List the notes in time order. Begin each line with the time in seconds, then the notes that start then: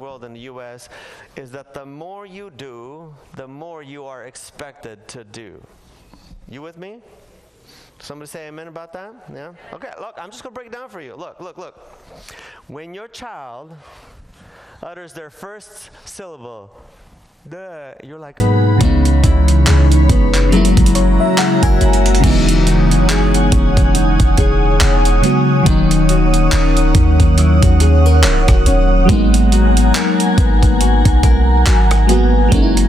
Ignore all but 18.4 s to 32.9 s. Already playing: G#2 B2 F#3 G#3 A#3 D#4 G#4 F#5 B5
18.40 B3
18.77 C#2 C#3 E3 G#3 C#5, kick, closed hi-hat
18.83 B3 D#4
19.05 closed hi-hat
19.24 C#2 E4, kick, closed hi-hat
19.48 closed hi-hat
19.67 C#2 G#4, clap, closed hi-hat
19.92 closed hi-hat
20.09 F#1 B3, kick, closed hi-hat
20.34 clap, closed hi-hat
20.49 C#3 F#3 G#3 F#4 E5 A#5, closed hi-hat
20.54 A#3 E4
20.65 closed hi-hat
20.77 F#1, kick, closed hi-hat
20.86 closed hi-hat
20.95 C#4 C#5, closed hi-hat
21.20 E5
21.38 G#4 F#5, clap, closed hi-hat
21.63 F#1 A#4 G#5, kick, closed hi-hat
21.81 F#1 E4, closed hi-hat
21.93 closed hi-hat
22.06 closed hi-hat
22.15 closed hi-hat
22.20 E1 C#3 E3 F#3 G#3 C#5 F#5 G#5 D#6, kick, closed hi-hat, crash
22.26 B3 D#4
22.49 closed hi-hat
22.67 D#4, closed hi-hat
22.91 F#1, closed hi-hat
23.10 G#4, clap, closed hi-hat
23.34 closed hi-hat
23.52 E1 C#4, kick, closed hi-hat
23.77 kick, closed hi-hat
23.95 D#4, closed hi-hat
24.20 E1, kick, closed hi-hat
24.37 G#4, kick, closed hi-hat
24.81 E1 D#4, clap, closed hi-hat
25.05 closed hi-hat
25.22 C#3 F#3 G#3 B3 C#4 F#4, closed hi-hat
25.63 D#1 D#3 F#3 A#3, kick, closed hi-hat
25.67 C#4 D#4 F#5
25.91 closed hi-hat
26.09 F#4, closed hi-hat
26.34 closed hi-hat
26.52 D#1 A#4, clap, closed hi-hat
26.77 closed hi-hat
26.95 D#2 C#4, kick, closed hi-hat
27.20 kick, closed hi-hat
27.38 E4, closed hi-hat
27.62 D#2 F#4, kick, closed hi-hat
27.80 G#4, closed hi-hat
28.06 A#4
28.23 C#1 E4, clap, closed hi-hat
28.48 D#1 F#4, kick, cross-stick, closed hi-hat
28.66 D#1 C#4, closed hi-hat
29.05 G#1 F#3 G#3 A#3 G#5 A#5, kick, closed hi-hat
29.11 B3 D#4
29.34 closed hi-hat
29.52 F#4, closed hi-hat
29.77 closed hi-hat
29.95 A#4, clap, closed hi-hat
30.20 closed hi-hat
30.38 G#1 B3, kick, closed hi-hat
30.63 kick, closed hi-hat
30.81 F#4, closed hi-hat
31.05 B1, kick, closed hi-hat
31.23 A#4, kick, closed hi-hat
31.66 G#1 F#4, clap, closed hi-hat
31.91 cross-stick, closed hi-hat
32.07 F#3 G#3 A#3 B3 F#4, closed hi-hat
32.48 F#1 F#3 G#3 A#3 G#4 E5 A#5, kick, closed hi-hat
32.54 C#4 D#4
32.62 E4
32.77 closed hi-hat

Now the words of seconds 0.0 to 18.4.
world in the U.S., is that the more you do, the more you are expected to do. You with me? Somebody say amen about that? Yeah? Okay, look, I'm just going to break it down for you. Look, look, look. When your child utters their first syllable, duh, you're like,